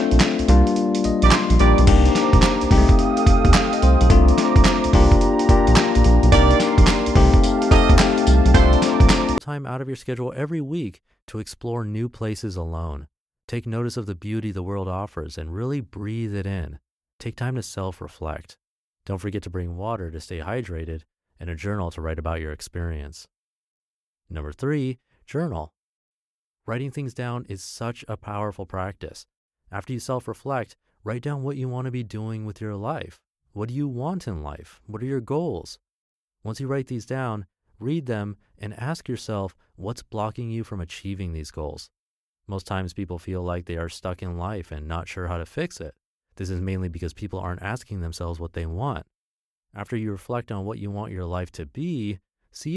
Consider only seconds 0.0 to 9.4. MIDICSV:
0, 0, Header, 1, 6, 480
1, 0, Start_track
1, 0, Tempo, 555556
1, 1622, Time_signature, 4, 2, 24, 8
1, 8104, End_track
2, 0, Start_track
2, 0, Title_t, "Analog synth pad"
2, 0, Program_c, 0, 89
2, 1627, Note_on_c, 0, 74, 73
2, 1628, Note_on_c, 0, 82, 74
2, 1631, Note_on_c, 0, 72, 77
2, 1631, Note_on_c, 0, 86, 91
2, 2337, Note_off_c, 0, 74, 0
2, 2338, Note_off_c, 0, 82, 0
2, 2340, Note_off_c, 0, 72, 0
2, 2340, Note_off_c, 0, 86, 0
2, 2342, Note_on_c, 0, 79, 71
2, 2344, Note_on_c, 0, 77, 79
2, 2344, Note_on_c, 0, 87, 87
2, 2345, Note_on_c, 0, 69, 82
2, 3530, Note_off_c, 0, 79, 0
2, 3531, Note_off_c, 0, 69, 0
2, 3531, Note_off_c, 0, 77, 0
2, 3531, Note_off_c, 0, 87, 0
2, 3545, Note_on_c, 0, 57, 79
2, 3545, Note_on_c, 0, 86, 94
2, 3546, Note_on_c, 0, 82, 73
2, 3548, Note_on_c, 0, 72, 72
2, 4256, Note_off_c, 0, 57, 0
2, 4257, Note_off_c, 0, 82, 0
2, 4257, Note_off_c, 0, 86, 0
2, 4258, Note_off_c, 0, 72, 0
2, 4267, Note_on_c, 0, 62, 76
2, 4267, Note_on_c, 0, 82, 79
2, 4269, Note_on_c, 0, 67, 85
2, 5453, Note_off_c, 0, 62, 0
2, 5453, Note_off_c, 0, 67, 0
2, 5453, Note_off_c, 0, 82, 0
2, 5463, Note_on_c, 0, 84, 68
2, 5465, Note_on_c, 0, 70, 78
2, 5466, Note_on_c, 0, 74, 76
2, 6175, Note_off_c, 0, 84, 0
2, 6176, Note_off_c, 0, 70, 0
2, 6177, Note_off_c, 0, 74, 0
2, 6188, Note_on_c, 0, 77, 71
2, 6188, Note_on_c, 0, 81, 79
2, 6189, Note_on_c, 0, 67, 89
2, 7373, Note_off_c, 0, 67, 0
2, 7373, Note_off_c, 0, 77, 0
2, 7384, Note_on_c, 0, 72, 83
2, 7385, Note_on_c, 0, 86, 91
2, 7386, Note_on_c, 0, 82, 79
2, 8086, Note_off_c, 0, 81, 0
2, 8096, Note_off_c, 0, 72, 0
2, 8096, Note_off_c, 0, 86, 0
2, 8104, Note_off_c, 0, 82, 0
2, 8104, End_track
3, 0, Start_track
3, 0, Title_t, "Horn section"
3, 0, Program_c, 1, 61
3, 1055, Note_on_c, 1, 63, 76
3, 1058, Note_on_c, 1, 67, 72
3, 1060, Note_on_c, 1, 74, 86
3, 1161, Note_off_c, 1, 63, 0
3, 1162, Note_off_c, 1, 67, 0
3, 1163, Note_off_c, 1, 74, 0
3, 1377, Note_on_c, 1, 63, 73
3, 1379, Note_on_c, 1, 67, 72
3, 1381, Note_on_c, 1, 74, 83
3, 1548, Note_off_c, 1, 63, 0
3, 1549, Note_off_c, 1, 67, 0
3, 1551, Note_off_c, 1, 74, 0
3, 5459, Note_on_c, 1, 63, 103
3, 5462, Note_on_c, 1, 70, 84
3, 5464, Note_on_c, 1, 74, 105
3, 5687, Note_off_c, 1, 63, 0
3, 5689, Note_off_c, 1, 70, 0
3, 5690, Note_off_c, 1, 74, 0
3, 6658, Note_on_c, 1, 67, 79
3, 6662, Note_on_c, 1, 69, 71
3, 6664, Note_on_c, 1, 75, 92
3, 6829, Note_off_c, 1, 67, 0
3, 6831, Note_off_c, 1, 69, 0
3, 6832, Note_off_c, 1, 75, 0
3, 7378, Note_on_c, 1, 62, 98
3, 7380, Note_on_c, 1, 69, 88
3, 7383, Note_on_c, 1, 72, 100
3, 7607, Note_off_c, 1, 62, 0
3, 7608, Note_off_c, 1, 69, 0
3, 7609, Note_off_c, 1, 72, 0
3, 8104, End_track
4, 0, Start_track
4, 0, Title_t, "Tine electric piano"
4, 0, Program_c, 2, 4
4, 0, Control_c, 2, 64, 127
4, 0, Note_on_c, 2, 57, 87
4, 0, Note_on_c, 2, 60, 78
4, 0, Note_on_c, 2, 62, 80
4, 0, Note_on_c, 2, 65, 85
4, 416, Note_off_c, 2, 62, 0
4, 418, Note_off_c, 2, 65, 0
4, 418, Note_on_c, 2, 55, 89
4, 420, Note_off_c, 2, 57, 0
4, 422, Note_off_c, 2, 60, 0
4, 422, Note_on_c, 2, 58, 84
4, 426, Note_on_c, 2, 62, 80
4, 428, Note_on_c, 2, 65, 100
4, 435, Control_c, 2, 64, 0
4, 580, Control_c, 2, 64, 127
4, 907, Note_on_c, 2, 75, 69
4, 1128, Note_off_c, 2, 75, 0
4, 1148, Note_on_c, 2, 84, 75
4, 1236, Note_off_c, 2, 55, 0
4, 1237, Note_off_c, 2, 58, 0
4, 1239, Note_off_c, 2, 62, 0
4, 1241, Note_off_c, 2, 65, 0
4, 1382, Note_on_c, 2, 55, 88
4, 1385, Note_on_c, 2, 58, 75
4, 1388, Note_on_c, 2, 62, 80
4, 1392, Note_on_c, 2, 67, 94
4, 1592, Note_off_c, 2, 84, 0
4, 1593, Note_off_c, 2, 55, 0
4, 1595, Note_off_c, 2, 58, 0
4, 1596, Note_off_c, 2, 62, 0
4, 1598, Note_off_c, 2, 67, 0
4, 1622, Note_on_c, 2, 58, 87
4, 1625, Note_on_c, 2, 62, 76
4, 1629, Note_on_c, 2, 63, 76
4, 1632, Note_on_c, 2, 67, 94
4, 1633, Control_c, 2, 64, 0
4, 1777, Control_c, 2, 64, 127
4, 2338, Note_off_c, 2, 63, 0
4, 2340, Note_on_c, 2, 56, 68
4, 2341, Note_off_c, 2, 67, 0
4, 2342, Note_off_c, 2, 58, 0
4, 2343, Note_off_c, 2, 62, 0
4, 2345, Note_on_c, 2, 60, 85
4, 2348, Note_on_c, 2, 63, 81
4, 2351, Note_on_c, 2, 67, 96
4, 2354, Control_c, 2, 64, 0
4, 2397, Note_on_c, 2, 57, 91
4, 2415, Note_off_c, 2, 56, 0
4, 2507, Control_c, 2, 64, 127
4, 2766, Note_off_c, 2, 60, 0
4, 2768, Note_off_c, 2, 63, 0
4, 2769, Note_off_c, 2, 67, 0
4, 2792, Note_off_c, 2, 57, 0
4, 3227, Note_on_c, 2, 75, 66
4, 3302, Note_off_c, 2, 75, 0
4, 3310, Note_on_c, 2, 72, 73
4, 3456, Note_off_c, 2, 72, 0
4, 3463, Note_on_c, 2, 69, 65
4, 3545, Note_on_c, 2, 57, 85
4, 3549, Note_on_c, 2, 60, 79
4, 3550, Note_on_c, 2, 62, 77
4, 3554, Control_c, 2, 64, 0
4, 3554, Note_on_c, 2, 65, 100
4, 3689, Note_off_c, 2, 69, 0
4, 3709, Control_c, 2, 64, 127
4, 4260, Note_off_c, 2, 62, 0
4, 4262, Note_off_c, 2, 65, 0
4, 4264, Note_off_c, 2, 57, 0
4, 4265, Note_off_c, 2, 60, 0
4, 4265, Note_on_c, 2, 58, 89
4, 4270, Note_on_c, 2, 62, 86
4, 4272, Note_on_c, 2, 65, 84
4, 4273, Control_c, 2, 64, 0
4, 4276, Note_on_c, 2, 67, 101
4, 4436, Control_c, 2, 64, 127
4, 4686, Note_off_c, 2, 58, 0
4, 4689, Note_off_c, 2, 62, 0
4, 4690, Note_off_c, 2, 65, 0
4, 4691, Note_off_c, 2, 67, 0
4, 4744, Note_on_c, 2, 58, 84
4, 4749, Note_on_c, 2, 62, 75
4, 4751, Note_on_c, 2, 65, 76
4, 4755, Note_on_c, 2, 67, 93
4, 5373, Note_off_c, 2, 58, 0
4, 5376, Note_off_c, 2, 62, 0
4, 5377, Note_off_c, 2, 65, 0
4, 5379, Note_off_c, 2, 67, 0
4, 5462, Note_on_c, 2, 58, 88
4, 5467, Note_on_c, 2, 62, 77
4, 5471, Note_on_c, 2, 63, 78
4, 5472, Note_on_c, 2, 67, 102
4, 5475, Control_c, 2, 64, 0
4, 5637, Control_c, 2, 64, 127
4, 6179, Note_off_c, 2, 63, 0
4, 6181, Note_off_c, 2, 67, 0
4, 6182, Note_off_c, 2, 58, 0
4, 6182, Note_on_c, 2, 57, 91
4, 6184, Note_off_c, 2, 62, 0
4, 6185, Note_on_c, 2, 60, 84
4, 6189, Note_on_c, 2, 63, 83
4, 6192, Note_on_c, 2, 67, 104
4, 6193, Control_c, 2, 64, 0
4, 6368, Control_c, 2, 64, 127
4, 6604, Note_off_c, 2, 57, 0
4, 6606, Note_off_c, 2, 60, 0
4, 6608, Note_off_c, 2, 63, 0
4, 6610, Note_off_c, 2, 67, 0
4, 6660, Note_on_c, 2, 57, 87
4, 6665, Note_on_c, 2, 60, 74
4, 6668, Note_on_c, 2, 63, 79
4, 6671, Note_on_c, 2, 67, 92
4, 7292, Note_off_c, 2, 57, 0
4, 7294, Note_off_c, 2, 60, 0
4, 7296, Note_off_c, 2, 63, 0
4, 7297, Note_off_c, 2, 67, 0
4, 7381, Note_on_c, 2, 57, 86
4, 7385, Note_on_c, 2, 60, 87
4, 7391, Note_on_c, 2, 62, 87
4, 7392, Control_c, 2, 64, 0
4, 7393, Note_on_c, 2, 65, 93
4, 7520, Control_c, 2, 64, 127
4, 8095, Note_off_c, 2, 62, 0
4, 8098, Note_off_c, 2, 65, 0
4, 8102, Note_off_c, 2, 57, 0
4, 8104, Note_off_c, 2, 60, 0
4, 8104, End_track
5, 0, Start_track
5, 0, Title_t, "Analog synth bass"
5, 0, Program_c, 3, 38
5, 102, Note_on_c, 3, 34, 87
5, 163, Note_off_c, 3, 34, 0
5, 337, Note_on_c, 3, 36, 49
5, 370, Note_off_c, 3, 36, 0
5, 418, Note_on_c, 3, 36, 111
5, 540, Note_off_c, 3, 36, 0
5, 903, Note_on_c, 3, 34, 50
5, 966, Note_off_c, 3, 34, 0
5, 1060, Note_on_c, 3, 34, 93
5, 1122, Note_off_c, 3, 34, 0
5, 1296, Note_on_c, 3, 34, 98
5, 1360, Note_off_c, 3, 34, 0
5, 1383, Note_on_c, 3, 34, 100
5, 1503, Note_off_c, 3, 34, 0
5, 1543, Note_on_c, 3, 35, 102
5, 1604, Note_off_c, 3, 35, 0
5, 1620, Note_on_c, 3, 36, 108
5, 1804, Note_off_c, 3, 36, 0
5, 2015, Note_on_c, 3, 34, 87
5, 2080, Note_off_c, 3, 34, 0
5, 2268, Note_on_c, 3, 36, 52
5, 2299, Note_off_c, 3, 36, 0
5, 2344, Note_on_c, 3, 36, 106
5, 2463, Note_off_c, 3, 36, 0
5, 2823, Note_on_c, 3, 39, 51
5, 2886, Note_off_c, 3, 39, 0
5, 2982, Note_on_c, 3, 39, 91
5, 3044, Note_off_c, 3, 39, 0
5, 3306, Note_on_c, 3, 36, 86
5, 3425, Note_off_c, 3, 36, 0
5, 3465, Note_on_c, 3, 35, 88
5, 3526, Note_off_c, 3, 35, 0
5, 3544, Note_on_c, 3, 36, 118
5, 3726, Note_off_c, 3, 36, 0
5, 3940, Note_on_c, 3, 34, 88
5, 4003, Note_off_c, 3, 34, 0
5, 4188, Note_on_c, 3, 36, 51
5, 4219, Note_off_c, 3, 36, 0
5, 4265, Note_on_c, 3, 36, 112
5, 4384, Note_off_c, 3, 36, 0
5, 4743, Note_on_c, 3, 34, 50
5, 4806, Note_off_c, 3, 34, 0
5, 4906, Note_on_c, 3, 34, 94
5, 4966, Note_off_c, 3, 34, 0
5, 5149, Note_on_c, 3, 34, 95
5, 5208, Note_off_c, 3, 34, 0
5, 5230, Note_on_c, 3, 34, 97
5, 5347, Note_off_c, 3, 34, 0
5, 5384, Note_on_c, 3, 35, 96
5, 5445, Note_off_c, 3, 35, 0
5, 5463, Note_on_c, 3, 36, 110
5, 5646, Note_off_c, 3, 36, 0
5, 5860, Note_on_c, 3, 34, 83
5, 5923, Note_off_c, 3, 34, 0
5, 6105, Note_on_c, 3, 36, 47
5, 6137, Note_off_c, 3, 36, 0
5, 6185, Note_on_c, 3, 36, 95
5, 6304, Note_off_c, 3, 36, 0
5, 6664, Note_on_c, 3, 39, 51
5, 6727, Note_off_c, 3, 39, 0
5, 6822, Note_on_c, 3, 39, 91
5, 6884, Note_off_c, 3, 39, 0
5, 7147, Note_on_c, 3, 36, 89
5, 7265, Note_off_c, 3, 36, 0
5, 7303, Note_on_c, 3, 35, 97
5, 7365, Note_off_c, 3, 35, 0
5, 7382, Note_on_c, 3, 36, 114
5, 7565, Note_off_c, 3, 36, 0
5, 7781, Note_on_c, 3, 34, 92
5, 7843, Note_off_c, 3, 34, 0
5, 8023, Note_on_c, 3, 36, 50
5, 8055, Note_off_c, 3, 36, 0
5, 8104, End_track
6, 0, Start_track
6, 0, Title_t, "Drums"
6, 98, Note_on_c, 9, 42, 52
6, 172, Note_on_c, 9, 39, 97
6, 177, Note_on_c, 9, 38, 112
6, 180, Note_off_c, 9, 39, 0
6, 180, Note_on_c, 9, 39, 70
6, 181, Note_off_c, 9, 42, 0
6, 181, Note_on_c, 9, 42, 76
6, 264, Note_off_c, 9, 38, 0
6, 267, Note_off_c, 9, 39, 0
6, 267, Note_off_c, 9, 42, 0
6, 338, Note_on_c, 9, 42, 54
6, 418, Note_off_c, 9, 42, 0
6, 418, Note_on_c, 9, 42, 75
6, 505, Note_off_c, 9, 42, 0
6, 578, Note_on_c, 9, 42, 53
6, 658, Note_off_c, 9, 42, 0
6, 658, Note_on_c, 9, 42, 64
6, 744, Note_off_c, 9, 42, 0
6, 818, Note_on_c, 9, 42, 65
6, 900, Note_off_c, 9, 42, 0
6, 900, Note_on_c, 9, 42, 65
6, 986, Note_off_c, 9, 42, 0
6, 1055, Note_on_c, 9, 42, 49
6, 1135, Note_on_c, 9, 39, 88
6, 1139, Note_off_c, 9, 42, 0
6, 1139, Note_on_c, 9, 38, 111
6, 1139, Note_on_c, 9, 42, 72
6, 1142, Note_off_c, 9, 39, 0
6, 1142, Note_on_c, 9, 39, 83
6, 1225, Note_off_c, 9, 42, 0
6, 1226, Note_off_c, 9, 38, 0
6, 1228, Note_off_c, 9, 39, 0
6, 1297, Note_on_c, 9, 42, 51
6, 1377, Note_off_c, 9, 42, 0
6, 1377, Note_on_c, 9, 42, 66
6, 1464, Note_off_c, 9, 42, 0
6, 1539, Note_on_c, 9, 42, 50
6, 1617, Note_off_c, 9, 42, 0
6, 1617, Note_on_c, 9, 42, 85
6, 1618, Note_on_c, 9, 49, 90
6, 1619, Note_on_c, 9, 36, 108
6, 1704, Note_off_c, 9, 42, 0
6, 1704, Note_off_c, 9, 49, 0
6, 1705, Note_off_c, 9, 36, 0
6, 1775, Note_on_c, 9, 42, 55
6, 1859, Note_on_c, 9, 38, 68
6, 1862, Note_off_c, 9, 42, 0
6, 1863, Note_on_c, 9, 42, 81
6, 1946, Note_off_c, 9, 38, 0
6, 1950, Note_off_c, 9, 42, 0
6, 2015, Note_on_c, 9, 36, 100
6, 2016, Note_on_c, 9, 42, 55
6, 2092, Note_on_c, 9, 39, 88
6, 2097, Note_on_c, 9, 38, 119
6, 2101, Note_off_c, 9, 36, 0
6, 2101, Note_off_c, 9, 39, 0
6, 2101, Note_off_c, 9, 42, 0
6, 2101, Note_on_c, 9, 39, 81
6, 2101, Note_on_c, 9, 42, 79
6, 2183, Note_off_c, 9, 38, 0
6, 2187, Note_off_c, 9, 42, 0
6, 2188, Note_off_c, 9, 39, 0
6, 2258, Note_on_c, 9, 42, 55
6, 2340, Note_on_c, 9, 36, 87
6, 2341, Note_on_c, 9, 46, 81
6, 2344, Note_off_c, 9, 42, 0
6, 2427, Note_off_c, 9, 36, 0
6, 2427, Note_off_c, 9, 46, 0
6, 2497, Note_on_c, 9, 36, 91
6, 2499, Note_on_c, 9, 42, 48
6, 2581, Note_off_c, 9, 42, 0
6, 2581, Note_on_c, 9, 42, 66
6, 2583, Note_off_c, 9, 36, 0
6, 2668, Note_off_c, 9, 42, 0
6, 2739, Note_on_c, 9, 42, 64
6, 2821, Note_on_c, 9, 36, 89
6, 2823, Note_off_c, 9, 42, 0
6, 2823, Note_on_c, 9, 42, 72
6, 2908, Note_off_c, 9, 36, 0
6, 2910, Note_off_c, 9, 42, 0
6, 2978, Note_on_c, 9, 42, 51
6, 2979, Note_on_c, 9, 36, 88
6, 3058, Note_on_c, 9, 39, 93
6, 3061, Note_off_c, 9, 39, 0
6, 3061, Note_on_c, 9, 39, 88
6, 3062, Note_off_c, 9, 42, 0
6, 3062, Note_on_c, 9, 42, 72
6, 3063, Note_on_c, 9, 38, 112
6, 3065, Note_off_c, 9, 36, 0
6, 3148, Note_off_c, 9, 39, 0
6, 3148, Note_off_c, 9, 42, 0
6, 3149, Note_off_c, 9, 38, 0
6, 3221, Note_on_c, 9, 42, 49
6, 3304, Note_off_c, 9, 42, 0
6, 3304, Note_on_c, 9, 42, 69
6, 3390, Note_off_c, 9, 42, 0
6, 3463, Note_on_c, 9, 42, 52
6, 3542, Note_off_c, 9, 42, 0
6, 3542, Note_on_c, 9, 36, 110
6, 3542, Note_on_c, 9, 42, 85
6, 3629, Note_off_c, 9, 36, 0
6, 3629, Note_off_c, 9, 42, 0
6, 3702, Note_on_c, 9, 42, 54
6, 3782, Note_on_c, 9, 38, 66
6, 3785, Note_off_c, 9, 42, 0
6, 3785, Note_on_c, 9, 42, 81
6, 3868, Note_off_c, 9, 38, 0
6, 3872, Note_off_c, 9, 42, 0
6, 3938, Note_on_c, 9, 36, 97
6, 3941, Note_on_c, 9, 42, 54
6, 4015, Note_on_c, 9, 39, 94
6, 4020, Note_on_c, 9, 38, 116
6, 4023, Note_off_c, 9, 39, 0
6, 4023, Note_on_c, 9, 39, 78
6, 4024, Note_off_c, 9, 36, 0
6, 4024, Note_off_c, 9, 42, 0
6, 4024, Note_on_c, 9, 42, 82
6, 4106, Note_off_c, 9, 38, 0
6, 4110, Note_off_c, 9, 39, 0
6, 4110, Note_off_c, 9, 42, 0
6, 4182, Note_on_c, 9, 42, 53
6, 4262, Note_on_c, 9, 36, 89
6, 4263, Note_on_c, 9, 46, 79
6, 4269, Note_off_c, 9, 42, 0
6, 4349, Note_off_c, 9, 36, 0
6, 4349, Note_off_c, 9, 46, 0
6, 4418, Note_on_c, 9, 36, 83
6, 4421, Note_on_c, 9, 42, 51
6, 4502, Note_off_c, 9, 42, 0
6, 4502, Note_on_c, 9, 42, 68
6, 4505, Note_off_c, 9, 36, 0
6, 4589, Note_off_c, 9, 42, 0
6, 4660, Note_on_c, 9, 42, 67
6, 4743, Note_on_c, 9, 36, 85
6, 4745, Note_off_c, 9, 42, 0
6, 4745, Note_on_c, 9, 42, 72
6, 4829, Note_off_c, 9, 36, 0
6, 4832, Note_off_c, 9, 42, 0
6, 4901, Note_on_c, 9, 42, 52
6, 4979, Note_on_c, 9, 39, 90
6, 4981, Note_off_c, 9, 39, 0
6, 4981, Note_on_c, 9, 39, 84
6, 4983, Note_off_c, 9, 42, 0
6, 4983, Note_on_c, 9, 38, 124
6, 4983, Note_on_c, 9, 42, 81
6, 5068, Note_off_c, 9, 39, 0
6, 5069, Note_off_c, 9, 42, 0
6, 5070, Note_off_c, 9, 38, 0
6, 5143, Note_on_c, 9, 42, 53
6, 5222, Note_off_c, 9, 42, 0
6, 5222, Note_on_c, 9, 42, 74
6, 5308, Note_off_c, 9, 42, 0
6, 5384, Note_on_c, 9, 42, 56
6, 5462, Note_off_c, 9, 42, 0
6, 5462, Note_on_c, 9, 42, 82
6, 5463, Note_on_c, 9, 36, 105
6, 5463, Note_on_c, 9, 54, 62
6, 5549, Note_off_c, 9, 36, 0
6, 5549, Note_off_c, 9, 42, 0
6, 5549, Note_off_c, 9, 54, 0
6, 5622, Note_on_c, 9, 42, 59
6, 5701, Note_on_c, 9, 38, 69
6, 5701, Note_on_c, 9, 54, 67
6, 5704, Note_off_c, 9, 42, 0
6, 5704, Note_on_c, 9, 42, 81
6, 5787, Note_off_c, 9, 38, 0
6, 5788, Note_off_c, 9, 54, 0
6, 5791, Note_off_c, 9, 42, 0
6, 5857, Note_on_c, 9, 36, 95
6, 5859, Note_on_c, 9, 42, 61
6, 5934, Note_on_c, 9, 39, 102
6, 5939, Note_on_c, 9, 38, 118
6, 5941, Note_off_c, 9, 39, 0
6, 5941, Note_on_c, 9, 39, 79
6, 5941, Note_on_c, 9, 54, 93
6, 5943, Note_off_c, 9, 36, 0
6, 5943, Note_off_c, 9, 42, 0
6, 5943, Note_on_c, 9, 42, 81
6, 6025, Note_off_c, 9, 38, 0
6, 6027, Note_off_c, 9, 39, 0
6, 6027, Note_off_c, 9, 54, 0
6, 6029, Note_off_c, 9, 42, 0
6, 6102, Note_on_c, 9, 42, 55
6, 6182, Note_on_c, 9, 36, 90
6, 6182, Note_on_c, 9, 46, 76
6, 6189, Note_off_c, 9, 42, 0
6, 6268, Note_off_c, 9, 36, 0
6, 6268, Note_off_c, 9, 46, 0
6, 6338, Note_on_c, 9, 36, 87
6, 6340, Note_on_c, 9, 42, 51
6, 6424, Note_off_c, 9, 42, 0
6, 6424, Note_on_c, 9, 42, 66
6, 6425, Note_off_c, 9, 36, 0
6, 6427, Note_on_c, 9, 54, 72
6, 6510, Note_off_c, 9, 42, 0
6, 6514, Note_off_c, 9, 54, 0
6, 6582, Note_on_c, 9, 42, 67
6, 6663, Note_on_c, 9, 36, 88
6, 6665, Note_on_c, 9, 54, 63
6, 6668, Note_off_c, 9, 42, 0
6, 6668, Note_on_c, 9, 42, 71
6, 6749, Note_off_c, 9, 36, 0
6, 6752, Note_off_c, 9, 54, 0
6, 6754, Note_off_c, 9, 42, 0
6, 6821, Note_on_c, 9, 36, 85
6, 6822, Note_on_c, 9, 42, 52
6, 6900, Note_on_c, 9, 39, 89
6, 6901, Note_off_c, 9, 39, 0
6, 6901, Note_on_c, 9, 39, 90
6, 6906, Note_off_c, 9, 42, 0
6, 6906, Note_on_c, 9, 38, 120
6, 6906, Note_on_c, 9, 42, 69
6, 6907, Note_off_c, 9, 36, 0
6, 6907, Note_on_c, 9, 54, 87
6, 6988, Note_off_c, 9, 39, 0
6, 6992, Note_off_c, 9, 42, 0
6, 6993, Note_off_c, 9, 38, 0
6, 6993, Note_off_c, 9, 54, 0
6, 7064, Note_on_c, 9, 42, 52
6, 7143, Note_off_c, 9, 42, 0
6, 7143, Note_on_c, 9, 42, 74
6, 7146, Note_on_c, 9, 54, 73
6, 7229, Note_off_c, 9, 42, 0
6, 7232, Note_off_c, 9, 54, 0
6, 7306, Note_on_c, 9, 42, 49
6, 7382, Note_on_c, 9, 36, 110
6, 7383, Note_off_c, 9, 42, 0
6, 7383, Note_on_c, 9, 42, 87
6, 7383, Note_on_c, 9, 54, 62
6, 7469, Note_off_c, 9, 36, 0
6, 7469, Note_off_c, 9, 42, 0
6, 7470, Note_off_c, 9, 54, 0
6, 7542, Note_on_c, 9, 42, 52
6, 7620, Note_on_c, 9, 38, 70
6, 7621, Note_on_c, 9, 54, 67
6, 7624, Note_off_c, 9, 42, 0
6, 7624, Note_on_c, 9, 42, 89
6, 7707, Note_off_c, 9, 38, 0
6, 7708, Note_off_c, 9, 54, 0
6, 7711, Note_off_c, 9, 42, 0
6, 7778, Note_on_c, 9, 36, 96
6, 7781, Note_on_c, 9, 42, 56
6, 7858, Note_on_c, 9, 39, 92
6, 7862, Note_off_c, 9, 39, 0
6, 7862, Note_on_c, 9, 39, 79
6, 7863, Note_on_c, 9, 38, 121
6, 7864, Note_off_c, 9, 36, 0
6, 7864, Note_on_c, 9, 54, 96
6, 7866, Note_off_c, 9, 42, 0
6, 7866, Note_on_c, 9, 42, 83
6, 7948, Note_off_c, 9, 39, 0
6, 7949, Note_off_c, 9, 38, 0
6, 7951, Note_off_c, 9, 54, 0
6, 7953, Note_off_c, 9, 42, 0
6, 8023, Note_on_c, 9, 42, 61
6, 8104, Note_off_c, 9, 42, 0
6, 8104, End_track
0, 0, End_of_file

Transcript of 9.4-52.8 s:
time out of your schedule every week to explore new places alone. Take notice of the beauty the world offers and really breathe it in. Take time to self reflect. Don't forget to bring water to stay hydrated and a journal to write about your experience. Number three, journal. Writing things down is such a powerful practice. After you self reflect, Write down what you want to be doing with your life. What do you want in life? What are your goals? Once you write these down, read them and ask yourself what's blocking you from achieving these goals. Most times people feel like they are stuck in life and not sure how to fix it. This is mainly because people aren't asking themselves what they want. After you reflect on what you want your life to be, see